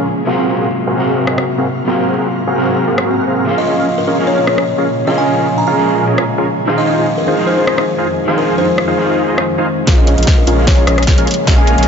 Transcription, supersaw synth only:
0.27 0.55 C4 loud
0.27 0.55 F#4 medium
0.27 0.55 G#4 medium
0.27 0.55 A#4 medium
0.27 0.55 F5 loud
0.58 0.67 C4 medium
0.58 0.67 F#4 medium
0.58 0.67 G#4 medium
0.58 0.67 A#4 medium
0.58 0.67 F5 medium
0.87 1.25 C4 medium
0.87 1.25 F#4 medium
0.87 1.25 G#4 medium
0.87 1.25 A#4 medium
0.87 1.25 F5 loud
1.27 1.43 C4 medium
1.27 1.43 F#4 medium
1.27 1.43 G#4 medium
1.27 1.43 A#4 medium
1.27 1.43 D#5 medium
1.58 1.67 C4 medium
1.58 1.67 F#4 medium
1.58 1.67 G#4 medium
1.58 1.67 A#4 medium
1.58 1.67 F5 medium
1.87 2.16 C4 medium
1.87 2.15 F#4 medium
1.87 2.16 G#4 medium
1.87 2.15 A#4 medium
1.87 2.16 F5 loud
2.18 2.27 C4 medium
2.18 2.27 F#4 medium
2.18 2.27 G#4 medium
2.18 2.27 A#4 medium
2.18 2.27 F5 medium
2.47 2.85 C4 medium
2.47 2.85 F#4 medium
2.47 2.85 G#4 medium
2.47 2.85 A#4 medium
2.47 2.85 F5 loud
2.87 3.15 C4 medium
2.87 3.15 F#4 medium
2.87 3.15 G#4 medium
2.87 3.15 A#4 medium
2.87 3.16 F5 medium
3.18 3.25 C4 medium
3.18 3.25 F#4 medium
3.18 3.25 G#4 medium
3.18 3.25 A#4 medium
3.18 3.25 F#5 medium
3.27 3.45 C4 medium
3.27 3.45 F#4 medium
3.27 3.45 G#4 medium
3.27 3.45 A#4 medium
3.27 3.45 F5 loud
3.47 3.75 C#4 medium
3.47 3.75 F4 medium
3.47 3.75 G#4 medium
3.47 3.75 A#4 medium
3.47 3.75 F5 loud
3.78 3.87 C#4 medium
3.78 3.87 F4 medium
3.78 3.87 G#4 medium
3.78 3.87 A#4 medium
3.78 3.87 F5 medium
4.07 4.45 C#4 medium
4.07 4.45 F4 medium
4.07 4.45 G#4 medium
4.07 4.45 A#4 medium
4.07 4.45 F5 loud
4.47 4.63 C#4 medium
4.47 4.63 F4 medium
4.47 4.63 G#4 medium
4.47 4.63 A#4 medium
4.47 4.63 D#5 medium
4.78 4.87 C#4 medium
4.78 4.87 F4 medium
4.78 4.87 G#4 medium
4.78 4.87 A#4 medium
4.78 4.87 F5 medium
5.07 5.35 C#4 medium
5.07 5.35 F4 medium
5.07 5.35 G#4 medium
5.07 5.35 A#4 medium
5.07 5.36 F5 loud
5.38 5.47 C#4 medium
5.38 5.47 F4 medium
5.38 5.47 G#4 medium
5.38 5.47 A#4 medium
5.38 5.47 F5 medium
5.67 6.05 C#4 medium
5.67 6.05 F4 medium
5.67 6.05 G#4 medium
5.67 6.05 A#4 medium
5.67 6.05 F5 loud
6.07 6.23 C#4 medium
6.07 6.23 F4 medium
6.07 6.23 G#4 medium
6.07 6.23 A#4 medium
6.07 6.23 D#5 medium
6.38 6.47 C#4 medium
6.38 6.47 F4 medium
6.38 6.47 G#4 medium
6.38 6.47 A#4 medium
6.38 6.47 F5 medium
6.67 6.96 D#4 loud
6.67 6.96 F4 medium
6.67 6.96 G#4 medium
6.67 6.96 C5 medium
6.67 6.96 F5 loud
6.98 7.07 D#4 medium
6.98 7.07 F4 medium
6.98 7.07 G#4 medium
6.98 7.07 C5 medium
6.98 7.07 F5 medium
7.28 7.65 D#4 medium
7.28 7.65 F4 medium
7.28 7.65 G#4 medium
7.28 7.65 C5 medium
7.28 7.65 F5 loud
7.68 7.83 D#4 medium
7.68 7.83 F4 medium
7.68 7.83 G#4 medium
7.68 7.83 C5 medium
7.68 7.83 D#5 medium
7.98 8.07 D#4 medium
7.98 8.07 F4 medium
7.98 8.07 G#4 medium
7.98 8.07 C5 medium
7.98 8.07 F5 medium
8.28 8.56 D#4 loud
8.28 8.56 F4 medium
8.28 8.56 G#4 medium
8.28 8.56 C5 medium
8.28 8.56 F5 loud
8.58 8.67 D#4 medium
8.58 8.67 F4 medium
8.58 8.67 G#4 medium
8.58 8.67 C5 medium
8.58 8.67 F5 medium
8.88 9.25 D#4 medium
8.88 9.25 F4 medium
8.88 9.25 G#4 medium
8.88 9.25 C5 medium
8.88 9.25 F5 loud
9.28 9.43 D#4 medium
9.28 9.43 F4 medium
9.28 9.43 G#4 medium
9.28 9.43 C5 medium
9.28 9.43 D#5 medium
9.58 9.67 D#4 medium
9.58 9.67 F4 medium
9.58 9.67 G#4 medium
9.58 9.67 C5 medium
9.58 9.67 F5 loud
9.87 10.15 C#4 loud
9.87 10.15 F4 medium
9.87 10.15 G#4 medium
9.87 10.15 A#4 medium
9.87 10.15 F5 loud
10.18 10.27 C#4 medium
10.18 10.27 F4 medium
10.18 10.27 G#4 medium
10.18 10.27 A#4 medium
10.18 10.27 F5 medium
10.47 10.85 C#4 medium
10.47 10.85 F4 medium
10.47 10.85 G#4 medium
10.47 10.85 A#4 medium
10.47 10.85 F5 loud
10.87 11.03 C#4 medium
10.87 11.03 F4 medium
10.87 11.03 G#4 medium
10.87 11.03 A#4 medium
10.87 11.03 D#5 medium
11.18 11.27 C#4 medium
11.18 11.27 F4 medium
11.18 11.27 G#4 medium
11.18 11.27 A#4 medium
11.18 11.27 F5 medium
11.47 11.75 C#4 loud
11.47 11.75 F4 medium
11.47 11.75 G#4 medium
11.47 11.75 A#4 medium
11.47 11.75 F5 loud
11.78 11.87 C#4 medium
11.78 11.87 F4 medium
11.78 11.87 G#4 medium
11.78 11.87 A#4 medium
11.78 11.87 F5 medium

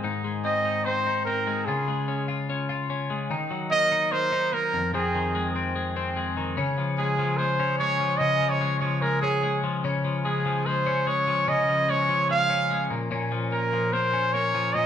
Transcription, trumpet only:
0.44 0.86 D#5 medium
0.84 1.24 C5 loud
1.25 1.67 A#4 medium
1.65 2.28 G#4 medium
3.71 4.13 D#5 loud
4.11 4.55 C5 loud
4.53 4.93 A#4 loud
4.94 5.51 G#4 medium
6.98 7.39 G#4 medium
7.37 7.78 C5 loud
7.78 8.20 C#5 loud
8.18 8.51 D#5 loud
8.50 8.79 C#5 loud
8.80 9.03 C#5 medium
9.01 9.21 A#4 loud
9.21 9.60 G#4 medium
10.25 10.68 G#4 medium
10.66 11.09 C5 loud
11.07 11.50 C#5 loud
11.49 11.92 D#5 loud
11.90 12.30 C#5 loud
12.31 12.87 F5 loud
13.52 13.94 A#4 medium
13.93 14.34 C5 loud
14.33 14.75 C#5 loud
14.73 14.85 D#5 loud

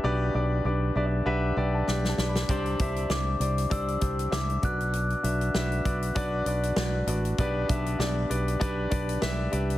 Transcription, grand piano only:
0.00 0.04 D4 loud
0.00 0.33 D4 medium
0.00 0.04 G4 medium
0.00 0.33 G4 medium
0.00 0.04 B4 medium
0.00 0.04 D5 loud
0.00 0.96 E5 medium
0.04 0.92 B2 medium
0.04 0.33 B4 medium
0.04 0.33 D5 loud
0.34 0.63 D4 medium
0.34 0.63 G4 medium
0.34 0.63 B4 medium
0.34 0.64 D5 medium
0.65 0.94 D4 medium
0.65 0.94 G4 medium
0.65 0.94 B4 medium
0.65 0.94 D5 medium
0.96 1.24 D4 medium
0.96 1.25 G4 medium
0.96 1.25 B4 medium
0.96 1.05 D5 medium
0.96 1.06 E5 medium
1.06 1.25 D5 medium
1.26 1.55 D4 medium
1.26 1.55 G4 medium
1.26 1.55 B4 medium
1.26 1.55 E5 loud
1.26 1.55 F#5 medium
1.57 1.86 D4 medium
1.57 1.86 G4 medium
1.57 1.86 B4 medium
1.57 1.86 D5 medium
1.57 1.73 G5 medium
1.75 1.87 A5 medium
1.88 2.16 D4 medium
1.88 2.17 G4 medium
1.88 2.17 B4 medium
1.88 2.17 D5 medium
1.88 2.07 G5 medium
2.09 2.27 A5 medium
2.19 2.47 D4 medium
2.19 2.47 G4 medium
2.19 2.48 B4 medium
2.19 2.48 D5 medium
2.29 2.48 B5 medium
2.50 3.37 C3 medium
2.50 2.78 D4 loud
2.50 2.78 G4 medium
2.50 2.78 C5 medium
2.50 2.79 D5 loud
2.80 3.08 D4 medium
2.80 3.09 G4 medium
2.80 3.09 C5 medium
2.80 3.09 E5 medium
3.10 3.39 D4 medium
3.10 3.39 G4 medium
3.10 3.39 C5 medium
3.10 3.39 E5 medium
3.40 3.69 D4 medium
3.40 3.69 G4 soft
3.40 3.70 C5 medium
3.40 3.70 D5 medium
3.70 3.99 D4 medium
3.70 4.00 G4 medium
3.70 4.00 C5 medium
3.70 4.00 D5 medium
4.01 4.29 D4 medium
4.01 4.30 G4 medium
4.01 4.30 C5 medium
4.01 4.30 D5 medium
4.31 4.60 D4 medium
4.31 4.61 G4 soft
4.31 4.61 C5 medium
4.31 4.61 E5 medium
4.62 5.51 B2 soft
4.62 5.20 D4 medium
4.62 5.20 F#4 medium
4.62 5.20 B4 medium
4.62 5.21 D5 medium
5.23 5.53 D4 medium
5.23 5.53 F#4 medium
5.23 5.53 B4 medium
5.23 5.53 E5 medium
5.55 5.84 D4 medium
5.55 5.84 F#4 medium
5.55 5.84 B4 medium
5.55 5.84 E5 medium
5.85 6.14 D4 medium
5.85 6.14 F#4 medium
5.85 6.14 B4 medium
5.85 6.14 D5 medium
6.15 6.45 D4 loud
6.15 6.45 F#4 medium
6.15 6.45 B4 medium
6.15 6.45 D5 loud
6.46 6.75 D4 medium
6.46 6.75 F#4 medium
6.46 6.75 B4 medium
6.46 6.76 D5 medium
6.77 7.06 D4 medium
6.77 7.06 F#4 medium
6.77 7.06 B4 medium
6.77 7.06 D5 medium
7.07 7.36 D4 medium
7.07 7.37 F#4 medium
7.07 7.37 B4 medium
7.07 7.37 D5 medium
7.39 8.27 B2 medium
7.39 7.67 D4 loud
7.39 7.67 G4 medium
7.39 7.68 B4 loud
7.39 7.68 D5 loud
7.69 7.97 D4 medium
7.69 7.98 G4 medium
7.69 7.98 B4 medium
7.69 7.98 E5 medium
7.99 8.28 D4 medium
7.99 8.28 G4 medium
7.99 8.28 B4 medium
7.99 8.29 D5 medium
8.30 8.58 D4 medium
8.30 8.59 G4 medium
8.30 8.59 B4 medium
8.30 8.59 D5 medium
8.60 8.89 D4 loud
8.60 8.89 G4 medium
8.60 8.89 B4 loud
8.60 8.90 D5 loud
8.90 9.20 D4 medium
8.90 9.20 G4 medium
8.90 9.20 B4 medium
8.90 9.20 D5 medium
9.21 9.50 D4 medium
9.21 9.50 G4 medium
9.21 9.51 B4 medium
9.21 9.51 E5 medium
9.51 9.77 D4 medium
9.51 9.77 G4 medium
9.51 9.77 B4 medium
9.51 9.77 D5 medium

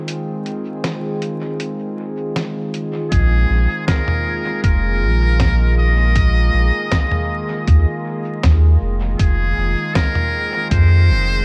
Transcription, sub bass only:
3.12 3.46 A#1 loud
3.50 3.67 A#1 medium
4.64 5.03 F1 medium
5.02 6.50 A#1 medium
6.54 6.71 A#1 medium
7.68 7.85 D#2 medium
8.44 8.77 D#2 medium
8.82 9.15 F1 medium
9.20 9.53 F1 loud
9.57 9.75 F1 medium
10.71 11.11 F2 medium
11.09 11.45 F1 medium

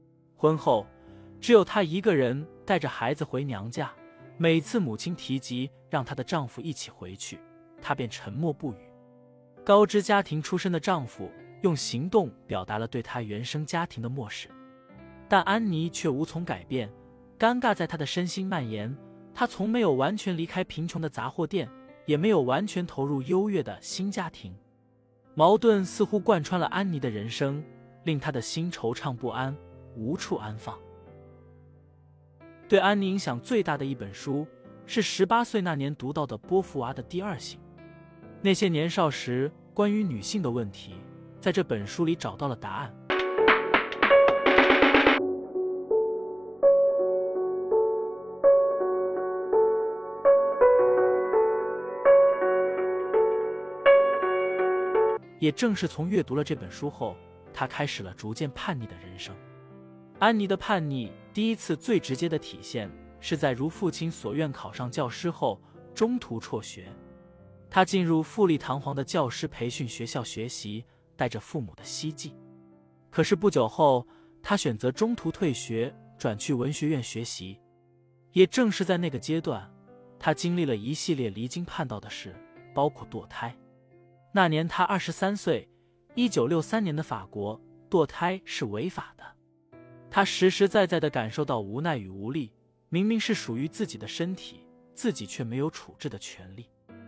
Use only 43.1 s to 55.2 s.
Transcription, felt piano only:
43.10 44.46 F#4 medium
43.10 43.38 A4 medium
43.10 44.10 C#5 loud
43.38 43.49 A4 medium
44.10 44.27 C#5 loud
44.46 44.58 F#4 medium
44.65 44.81 F#4 medium
44.83 44.99 C#4 medium
45.19 45.30 F#4 medium
45.55 45.72 F#4 medium
45.90 46.02 A4 medium
46.63 46.80 C#5 loud
46.99 47.11 F#4 medium
47.35 47.53 F#4 medium
47.71 47.83 A4 medium
48.44 48.61 C#5 medium
48.80 48.91 F#4 medium
49.16 49.33 F#4 medium
49.52 49.64 A4 medium
50.25 50.42 C#5 medium
50.61 50.77 B4 medium
50.79 50.95 F#4 medium
50.97 51.14 F#4 medium
51.33 51.44 A4 medium
52.05 52.23 C#5 loud
52.41 52.53 F#4 medium
52.77 52.95 F#4 medium
53.13 53.25 A4 medium
53.86 54.03 C#5 loud
54.22 54.34 F#4 medium
54.59 54.76 F#4 medium
54.95 55.06 A4 medium

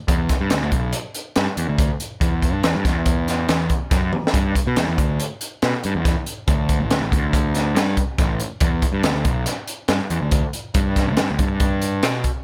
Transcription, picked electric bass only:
0.08 0.28 E2 medium
0.41 0.50 G2 medium
0.52 0.61 D2 medium
0.62 0.72 D2 medium
0.72 0.92 B1 medium
1.37 1.47 G2 medium
1.57 1.67 E2 medium
1.69 1.88 D2 medium
2.21 2.53 E2 medium
2.53 2.63 G2 medium
2.64 2.74 E2 medium
2.75 2.84 G2 medium
2.85 3.45 E2 medium
3.49 3.69 E2 medium
3.91 4.12 F#2 medium
4.34 4.54 G2 medium
4.67 4.77 B2 medium
4.77 4.87 E2 medium
4.88 4.98 E2 medium
4.99 5.19 D2 medium
5.63 5.73 B2 medium
5.85 5.94 G2 medium
5.95 6.15 E2 medium
6.48 6.81 D2 medium
6.80 6.90 A1 medium
6.91 7.00 D2 medium
7.00 7.11 A1 medium
7.12 7.75 D2 medium
7.75 7.96 G2 medium
8.19 8.39 A1 medium
8.61 8.81 E2 medium
8.93 9.03 G2 medium
9.04 9.14 D2 medium
9.14 9.25 D2 medium
9.25 9.46 B1 medium
9.89 9.99 G2 medium
10.10 10.21 E2 medium
10.22 10.42 D2 medium
10.75 11.09 G2 medium
11.08 11.17 D2 medium
11.19 11.28 G2 medium
11.31 11.39 D2 medium
11.40 12.04 G2 medium
12.04 12.24 B2 medium

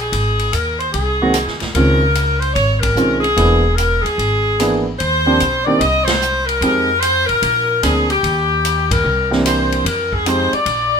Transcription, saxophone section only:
0.00 0.54 G#4 medium
0.53 0.80 A#4 medium
0.80 0.92 C5 medium
0.93 1.57 G#4 medium
1.75 2.39 A#4 medium
2.40 2.55 C5 medium
2.54 2.80 C#5 medium
2.80 3.22 A#4 medium
3.20 3.72 G#4 medium
3.75 4.03 A#4 medium
4.02 4.85 G#4 medium
4.98 5.62 C5 loud
5.65 5.79 D5 medium
5.79 6.07 D#5 medium
6.04 6.46 C5 loud
6.46 7.01 A#4 medium
7.00 7.28 C5 loud
7.27 7.82 A#4 medium
7.84 8.08 G#4 medium
8.11 8.87 G4 medium
8.91 9.32 A#4 medium
9.47 9.84 C5 medium
9.86 10.13 A#4 medium
10.13 10.26 G#4 medium
10.28 10.54 C5 medium
10.54 10.99 D5 medium

